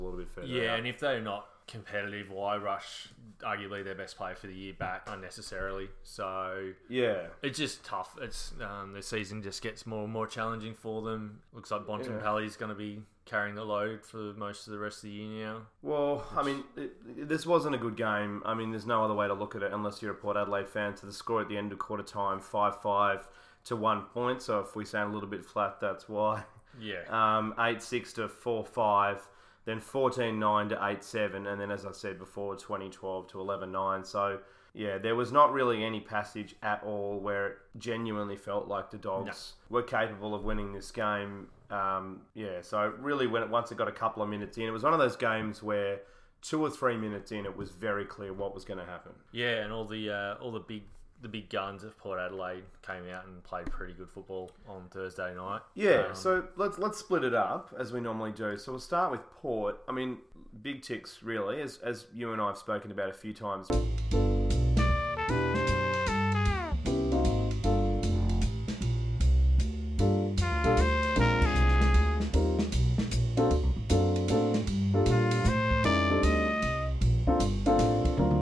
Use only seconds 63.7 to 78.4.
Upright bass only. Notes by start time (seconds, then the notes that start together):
63.73 A1
64.11 G1
64.50 B1
64.89 D#2
65.28 E2
65.68 F#2
66.07 G2
66.46 D#2
66.85 C2
67.24 G#1
67.64 G1
68.03 F1
68.42 A1
68.69 muted upright bass stroke
68.81 A#1
69.20 C2
69.58 D2
69.98 G2
70.37 F2
70.51 D2
70.64 A#1
70.77 D2
71.16 A#1
71.41 muted upright bass stroke
71.55 C2
71.94 D2
72.33 D#2
72.72 B1
72.99 muted upright bass stroke
73.11 A#1
73.51 D2
73.63 C2
73.76 A1
73.90 F#2
74.29 A2
74.67 G2
75.06 A#2
75.45 A2
75.84 F2
76.23 D2
76.63 C2
77.01 A#1
77.27 muted upright bass stroke
77.39 G1
77.78 A1
78.05 muted upright bass stroke
78.17 D2